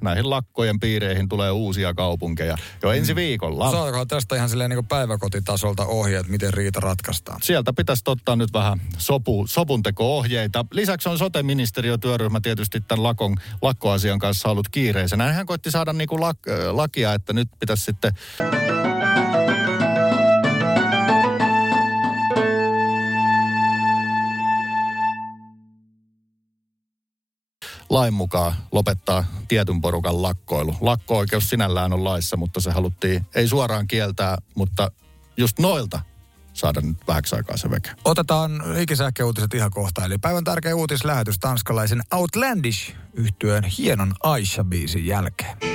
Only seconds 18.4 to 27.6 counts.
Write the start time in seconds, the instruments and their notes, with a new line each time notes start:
Already playing: viola da gamba A2, lute E3, hurdy-gurdy E5
18.51 viola da gamba A2, lute D3, hurdy-gurdy D5, riq
18.68 lute E3, hurdy-gurdy E5
18.84 lute F#3, hurdy-gurdy F#5, riq
19.01 lute G3, hurdy-gurdy G5
19.16 lute F#3, hurdy-gurdy F#5, riq
19.32 lute E3, hurdy-gurdy E5, riq
19.48 lute G3, hurdy-gurdy G5, riq
19.64 lute F#3, hurdy-gurdy F#5
19.80 lute E3, hurdy-gurdy E5, riq
19.96 lute E3, hurdy-gurdy E5
20.11 riq
20.28 riq
20.44 lute D3, hurdy-gurdy D5, riq
20.60 lute E3, hurdy-gurdy E5
20.76 lute F#3, hurdy-gurdy F#5, riq
20.92 lute G3, hurdy-gurdy G5
21.08 lute A3, hurdy-gurdy A5, riq
21.24 lute B3, hurdy-gurdy B5, riq
21.39 lute A3, hurdy-gurdy A5, riq
21.72 riq
21.88 riq
22.04 riq
22.30 lute B3
22.36 viola da gamba A2, lute A3, hurdy-gurdy A5, riq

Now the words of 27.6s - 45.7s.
lain mukaan lopettaa tietyn porukan lakkoilu. Lakko-oikeus sinällään on laissa, mutta se haluttiin ei suoraan kieltää, mutta just noilta saada nyt vähäksi aikaa se veke. Otetaan ikisähköuutiset ihan kohta. Eli päivän tärkeä uutislähetys tanskalaisen Outlandish yhtyeen hienon Aisha-biisin jälkeen.